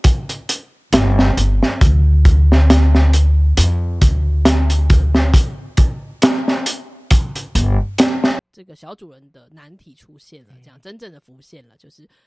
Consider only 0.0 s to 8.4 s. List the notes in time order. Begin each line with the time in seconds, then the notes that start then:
0.04 kick, closed hi-hat
0.29 closed hi-hat
0.49 closed hi-hat
0.93 G1, snare, closed hi-hat
1.19 snare
1.37 G1, closed hi-hat
1.63 snare
1.81 D2, kick, closed hi-hat
2.25 kick, closed hi-hat
2.52 snare
2.70 snare, closed hi-hat
2.95 snare
3.13 closed hi-hat
3.57 F2, closed hi-hat
4.01 D2, kick, closed hi-hat
4.45 snare, closed hi-hat
4.70 closed hi-hat
4.90 kick, closed hi-hat
5.15 snare
5.34 kick, closed hi-hat
5.77 kick, closed hi-hat
6.22 snare, closed hi-hat
6.48 snare
6.66 closed hi-hat
7.11 kick, closed hi-hat
7.35 closed hi-hat
7.55 G1, closed hi-hat
7.98 snare, closed hi-hat
8.24 snare